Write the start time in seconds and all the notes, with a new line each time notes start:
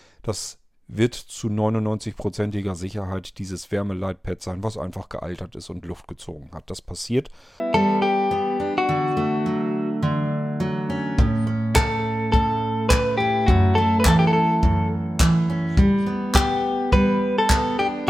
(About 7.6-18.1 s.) Already playing: G3 B3 E4
7.74 G3 A4
8.02 G4
8.31 B3
8.60 D4
8.78 F#4
8.89 D3
9.17 A3
9.46 F#3
10.02 D3
10.60 F#3
10.90 C#4
11.18 A2, kick
11.47 C#4
11.76 A3 A4, kick, clap
12.32 A2 A4, kick
12.89 A3 B4, kick, clap
13.18 E4 G4
13.46 F#2 F#4, kick
13.75 A3 A4
14.00 B4
14.05 E3 A4, kick, clap
14.19 G4
14.27 A4
14.33 A4
14.63 F#2, kick
15.20 E3, kick, clap
15.50 C#4
15.77 G3, kick
16.06 B3
16.34 B3 G4, kick, clap
16.92 G3 B4, kick
17.38 A4
17.50 B3, kick, clap
17.79 D4 G4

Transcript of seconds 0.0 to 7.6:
dass wird zu 99%iger Sicherheit dieses Wärmeleitpad sein, was einfach gealtert ist und Luft gezogen hat. Das passiert